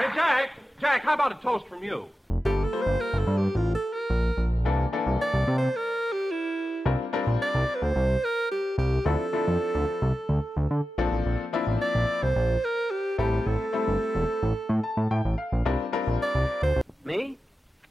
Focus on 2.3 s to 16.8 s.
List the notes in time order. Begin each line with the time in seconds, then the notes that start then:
2.45 G1 G3 A#3 F4 G4 A4
2.64 A4
2.72 G3 A#3 F4 C5
2.82 C5
2.86 G1
3.00 A#4
3.13 G1
3.19 A4
3.27 G2
3.38 G4
3.55 A1 F4
3.75 A4
3.93 A#4
4.10 A#1
4.37 A#1
4.65 C2 E3 A#3 D4 A4
4.92 E3 A#3 D4 A4
5.06 C2
5.21 D5
5.34 C2
5.48 C3
5.58 C5
5.76 A#4
6.12 G4
6.31 E4
6.85 C2 G3 C4 D4 F4 A#4
7.13 G3 C4 D4 F4 A#4
7.27 A#1
7.42 D5
7.55 C2
7.75 B4
7.82 D2 C5
7.96 C2
8.24 A#4
8.51 G4
8.78 C2 G4
9.05 D2 F3 C4 D4 E4 A4
9.33 F3 C4 D4 E4 A4
9.47 F2
9.75 D2
10.02 C2
10.29 D2
10.57 D2
10.71 D3
10.98 A#1 F3 A#3 C4 D4 A4
11.12 A1
11.26 A#1
11.53 F3 A#3 C4 D4 E4
11.67 A1
11.81 D5
11.95 A#1
12.23 C2 C5
12.36 A#1
12.64 A#4
12.91 G4
13.18 A1 G3 A3 C4 E4 G4 A4
13.47 A1 A4
13.72 G3 A3 C4 E4 A4
13.87 G1
14.15 E1
14.43 A1
14.69 A2
14.83 A5
14.97 A2
15.11 A2 G5
15.25 A1
15.38 F5
15.52 A#1
15.65 C2 G3 C4 D4 F4 A#4
15.92 G3 C4 D4 F4 A#4
16.07 A#1
16.23 D5
16.35 C2
16.62 D2 C5
16.76 C2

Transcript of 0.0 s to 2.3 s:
Jack, Jack, how about a toast from you?